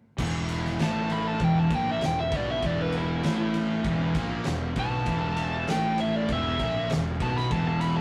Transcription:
0.17 E1 E2 E3 E4 B4 G5, kick, crash
0.49 ride
0.65 snare
0.79 A1 A2 A3 A5, snare, ride
1.10 B5, ride
1.29 A5
1.40 E1 E2 E3, kick, ride
1.44 G5
1.60 A5
1.71 A#1 A#2 A#3, kick, ride
1.75 G5
1.92 E5
2.01 E1 E2, snare, ride
2.05 G5
2.20 E5
2.32 B1 B2 B3, kick, ride
2.36 D5
2.51 E5
2.62 E1 E2 E3 D5, kick, ride
2.82 B4
2.92 ride
2.97 E4
3.23 A1 A2 A3, snare, ride
3.54 ride
3.85 E1 E2 E3, kick, ride
4.15 A#1 A#2 A#3, kick, ride
4.44 E1 E2, snare, ride
4.76 B1 B2 B3 A5, kick, ride
5.05 E1 E2 E3 A4, kick, ride
5.37 ride
5.67 A1 A2 A3 G5, snare, ride
5.98 E5, ride
6.16 D5
6.28 E1 E2 E3 E5, kick, ride
6.60 A#1 A#2 A#3, kick, ride
6.90 E1 E2, snare, ride
7.20 B1 B2 B3 A5, kick, ride
7.37 B5, snare
7.51 E1 E2 E3 A5, kick, ride
7.68 A5
7.81 B5, ride
7.97 A5

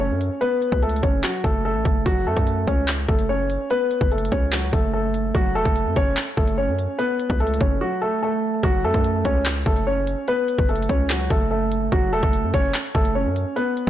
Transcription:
Already playing: F#1
0.00 C#4 C#5
0.11 F#2
0.21 closed hi-hat
0.41 B3 B4, closed hi-hat
0.62 closed hi-hat
0.72 C#2, kick
0.82 A3 A4, closed hi-hat
0.89 closed hi-hat
0.96 closed hi-hat
1.03 F#1 C#4 C#5, kick, closed hi-hat
1.24 F#3 F#4, clap, closed hi-hat
1.44 F#1 A3 A4, kick, closed hi-hat
1.65 A3 A4
1.75 A1
1.85 F#1, kick, closed hi-hat
2.06 F#1 F#3 F#4, kick, closed hi-hat
2.26 F#2 A3 A4
2.37 F#2, kick, closed hi-hat
2.47 closed hi-hat
2.67 C#2 C#4 C#5, kick, closed hi-hat
2.88 clap, closed hi-hat
3.08 F#1 A3 A4, kick
3.19 closed hi-hat
3.29 C#4 C#5
3.50 closed hi-hat
3.70 B3 B4, closed hi-hat
3.91 closed hi-hat
4.01 F#1, kick
4.11 A3 A4, closed hi-hat
4.18 closed hi-hat
4.25 closed hi-hat
4.32 C#2 C#4 C#5, kick, closed hi-hat
4.52 F#3 F#4, clap, closed hi-hat
4.73 F#1 A3 A4, kick, closed hi-hat
4.93 A3 A4
5.14 closed hi-hat
5.35 F#1 F#3 F#4, kick, closed hi-hat
5.55 E1 A3 A4
5.65 F#1, kick, closed hi-hat
5.76 closed hi-hat
5.86 F#2
5.96 F#1 C#4 C#5, kick, closed hi-hat
6.17 clap, closed hi-hat
6.37 F#1 A3 A4, kick
6.48 closed hi-hat
6.58 C#4 C#5
6.68 F#2
6.79 closed hi-hat
6.99 B3 B4, closed hi-hat
7.20 closed hi-hat
7.30 C#2, kick
7.40 A3 A4, closed hi-hat
7.47 closed hi-hat
7.54 closed hi-hat
7.61 F#1 C#4 C#5, kick, closed hi-hat
7.81 F#3 F#4
8.02 A3 A4
8.23 A3 A4
8.63 F#1 F#3 F#4, kick, closed hi-hat
8.84 F#2 A3 A4
8.94 F#2, kick, closed hi-hat
9.04 closed hi-hat
9.25 C#2 C#4 C#5, kick, closed hi-hat
9.46 clap, closed hi-hat
9.66 F#1 A3 A4, kick
9.76 closed hi-hat
9.87 C#4 C#5
10.07 closed hi-hat
10.28 B3 B4, closed hi-hat
10.48 closed hi-hat
10.58 F#1, kick
10.69 A3 A4, closed hi-hat
10.76 closed hi-hat
10.83 closed hi-hat
10.89 C#2 C#4 C#5, kick, closed hi-hat
11.10 F#3 F#4, clap, closed hi-hat
11.30 F#1 A3 A4, kick, closed hi-hat
11.51 A3 A4
11.72 closed hi-hat
11.92 F#1 F#3 F#4, kick, closed hi-hat
12.13 E1 A3 A4
12.23 F#1, kick, closed hi-hat
12.33 closed hi-hat
12.43 F#2
12.54 F#1 C#4 C#5, kick, closed hi-hat
12.74 clap, closed hi-hat
12.95 F#1 A3 A4, kick
13.05 closed hi-hat
13.15 C#4 C#5
13.26 F#2
13.36 closed hi-hat
13.56 B3 B4, closed hi-hat
13.77 closed hi-hat

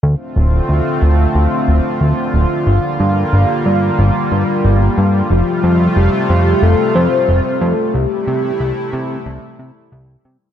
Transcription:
0.03 D2 D3 A3 C4 F4
0.36 D1
0.69 D2
1.02 D1
1.35 D2
1.68 D1
2.01 D2
2.34 D1
2.67 G1 G3 A#3
3.00 G2
3.33 G1
3.66 G2
3.99 G1
4.32 G2
4.65 G1
4.98 G2
5.30 F1 C3 A3 F4
5.64 F2
5.96 F1 G4
6.30 F2
6.62 F1 A4
6.95 F2 C5
7.29 F1
7.61 F2 A4
7.94 C2 C3 A3 E4 G4
8.27 C3
8.60 C2
8.93 C3
9.26 C2
9.59 C3
9.92 C2
10.25 C3

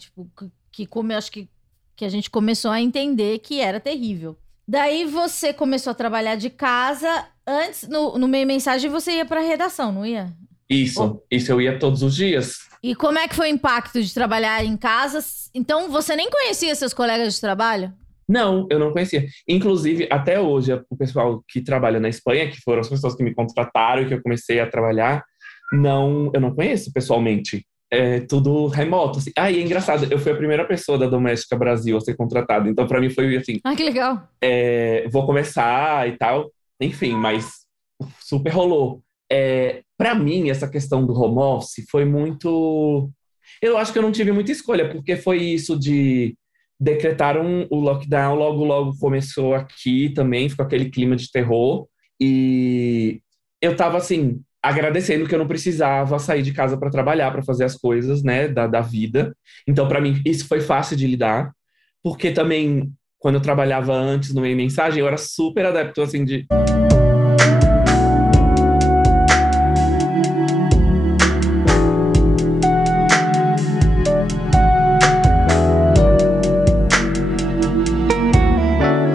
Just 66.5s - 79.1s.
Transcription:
Already playing: B1 B2 D3 A3 D4 D5
66.67 closed hi-hat
66.90 B2, kick, closed hi-hat
67.39 E5, clap, closed hi-hat
67.61 B1, kick, closed hi-hat
67.84 B2 A3 D4 F#5, clap, open hi-hat
67.89 E4
68.32 D2 D3 F#3 C#4 E4, kick, closed hi-hat
68.36 F#4
68.57 closed hi-hat
68.81 closed hi-hat
69.05 D2, kick, closed hi-hat
69.28 clap, closed hi-hat
69.53 closed hi-hat
69.76 open hi-hat
70.00 closed hi-hat
70.24 closed hi-hat
70.48 closed hi-hat
70.71 D2, kick, closed hi-hat
71.19 clap, closed hi-hat
71.42 closed hi-hat
71.65 D1 D3 E3 G#3 D4 F#4, kick, clap, open hi-hat
71.70 G#4
72.15 E1, kick, closed hi-hat
72.39 closed hi-hat
72.63 F#5, closed hi-hat
72.86 closed hi-hat
73.09 clap, closed hi-hat
73.34 closed hi-hat
73.58 open hi-hat
73.81 E1, kick, closed hi-hat
74.05 D5, closed hi-hat
74.30 closed hi-hat
74.53 E1 F#5, kick, closed hi-hat
75.01 clap, closed hi-hat
75.24 E2, kick, closed hi-hat
75.46 E3 D4 F#4 E5, clap, open hi-hat
75.51 G#4
75.94 F#1 D3 F#3 A#3 E4 A#4 D5, kick, closed hi-hat
75.99 D5
76.19 closed hi-hat
76.43 closed hi-hat
76.67 F#1, kick, closed hi-hat
76.90 clap, closed hi-hat
77.15 closed hi-hat
77.39 closed hi-hat
77.62 closed hi-hat
77.86 A#1, closed hi-hat
78.10 F#1 A#4, closed hi-hat
78.33 D2 F#4, kick, closed hi-hat
78.57 E4
78.80 D3 E3 C#4 D4 F#4
78.84 E5
79.05 C#4

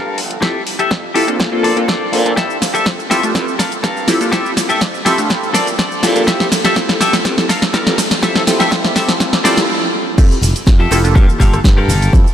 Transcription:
Already playing: G2 A4 A#4 F5
0.18 G1, open hi-hat
0.31 closed hi-hat
0.42 F2 C4 E4 F4 G4 A4 E5, kick, snare, closed hi-hat
0.67 F1, open hi-hat
0.79 G4 A4 E5, muted fingered electric bass stroke, closed hi-hat
0.91 F2, kick, snare, closed hi-hat
1.03 muted clean electric guitar stroke
1.14 F1 C4 E4 F4 G4 A4 E5, open hi-hat
1.27 A#3 C4 D4 F4 A4, closed hi-hat
1.39 A#1, muted clean electric guitar stroke, kick, snare, closed hi-hat
1.52 A#3 C4 D4 F4 A4
1.63 A#2 A4 C5 D5, open hi-hat
1.76 A#3 C4 D4 F4 A4, closed hi-hat
1.88 A4 C5 D5, kick, snare, closed hi-hat
2.12 A#2 A#3 C4 D4 F4 A4, open hi-hat
2.25 A#3 C4 D4 F4 A4, closed hi-hat
2.36 F2 C4 E4 F4 G4 A4 E5, kick, snare, closed hi-hat, shaker
2.50 shaker
2.62 F1, snare, open hi-hat, shaker
2.74 G4 A4 E5, closed hi-hat, shaker
2.86 F2, kick, snare, closed hi-hat, shaker
2.98 muted clean electric guitar stroke, shaker
3.10 F1 C4 E4 F4 G4 A4 E5, snare, open hi-hat, shaker
3.23 A3 D4 F4 G4 A4, closed hi-hat, shaker
3.34 G2 C4 E4 F4 G4 A4, muted clean electric guitar stroke, kick, snare, closed hi-hat, shaker
3.48 shaker
3.59 G1 A4 A#4 F5, kick, snare, open hi-hat, shaker
3.72 closed hi-hat, shaker
3.83 G2 A4 A#4 F5, kick, snare, closed hi-hat, shaker
3.97 shaker
4.08 G1 C4 E4 F4 G4 A4, snare, open hi-hat, shaker
4.21 A#3 D4 F4 G4 A4, closed hi-hat, shaker
4.32 F2 C4 E4 F4 G4 A4 E5, kick, snare, closed hi-hat, shaker
4.46 shaker
4.57 F1, snare, open hi-hat, shaker
4.69 G4 A4 E5, closed hi-hat, shaker
4.81 F2, kick, snare, closed hi-hat, shaker
4.94 muted clean electric guitar stroke, shaker
5.05 C4 E4 F4 G4 A4 E5, snare, open hi-hat, shaker
5.18 A3 D4 F4 G4 A4, closed hi-hat, shaker
5.29 A#1 C4 E4 F4 G4 A4, muted clean electric guitar stroke, kick, snare, closed hi-hat, shaker
5.43 shaker
5.54 A#2 A4 C5 D5, snare, open hi-hat, shaker
5.67 closed hi-hat, shaker
5.79 A#1 A4 C5 D5, kick, snare, closed hi-hat, shaker
5.92 shaker
6.03 A#2 C4 E4 F4 G4 A4, snare, open hi-hat, shaker
6.16 A#3 D4 F4 G4 A4, closed hi-hat, shaker
6.27 F2 C4 G4 A4 E5, kick, snare, closed hi-hat, shaker
6.40 snare, shaker
6.52 F1, snare, open hi-hat, shaker
6.65 G4 A4 E5, snare, closed hi-hat, shaker
6.76 F2 C4 E4 F4 G4 A4, kick, snare, closed hi-hat, shaker
6.89 muted clean electric guitar stroke, snare, shaker
7.01 G4 A4 E5, snare, open hi-hat, shaker
7.13 snare, closed hi-hat, shaker
7.24 G2 C4 E4 F4 G4 A4, muted clean electric guitar stroke, kick, snare, closed hi-hat, shaker
7.38 snare, shaker
7.49 G1 A4 A#4 F5, kick, snare, open hi-hat, shaker
7.62 snare, closed hi-hat, shaker
7.73 G2 C4 E4 F4 G4 A4 A#4 F5, kick, snare, closed hi-hat, shaker
7.87 snare, shaker
7.98 G1, snare, open hi-hat, shaker
8.11 snare, closed hi-hat, shaker
8.22 F2 C4 E4 F4 G4 A4 E5, kick, snare, closed hi-hat, shaker
8.36 snare, shaker
8.47 C4 E4 F4 G4 A4, snare, open hi-hat, shaker
8.60 G4 A4 E5, snare, closed hi-hat, shaker
8.71 F2 C4 E4 F4 G4 A4, kick, snare, closed hi-hat, shaker
8.84 muted clean electric guitar stroke, snare, shaker
8.95 C4 E4 F4 G4 A4 E5, kick, snare, open hi-hat, shaker
9.09 snare, closed hi-hat, shaker
9.20 A#1 C4 E4 F4 G4 A4, muted clean electric guitar stroke, kick, snare, closed hi-hat, shaker
9.33 snare, shaker
9.44 A#2 C4 E4 F4 G4 A4 C5 D5, snare, open hi-hat, shaker
9.57 snare, closed hi-hat, shaker
10.18 F2 C4 E4 F4 G4 A4, kick, closed hi-hat, crash, tambourine, shaker
10.31 tambourine, shaker
10.42 F1, open hi-hat, ride, tambourine, low conga, shaker
10.55 closed hi-hat, tambourine, shaker
10.66 F2, kick, snare, closed hi-hat, tambourine, shaker
10.79 F4 G4 A4 E5, tambourine
10.91 F1 C4 E4 F4 G4 A4, cross-stick, open hi-hat, ride, tambourine, shaker
11.04 A#3 D4 F4 G4 A4, closed hi-hat, tambourine, shaker
11.15 G2 G4 A4 A#4 F5, kick, closed hi-hat, tambourine, shaker
11.29 tambourine, high conga, shaker
11.40 G1 A#3 D4 F4 G4 A4 A#4 F5, kick, open hi-hat, ride, tambourine, low conga, shaker
11.53 cross-stick, closed hi-hat, tambourine, high conga, shaker
11.64 G2, kick, snare, closed hi-hat, tambourine, shaker
11.77 G4 A4 A#4 F5, cross-stick, tambourine
11.88 G1, open hi-hat, ride, tambourine, high conga, low conga, shaker
12.02 closed hi-hat, tambourine, shaker
12.13 F2 C4 E4 F4 G4 A4, kick, closed hi-hat, tambourine, shaker
12.26 tambourine, shaker

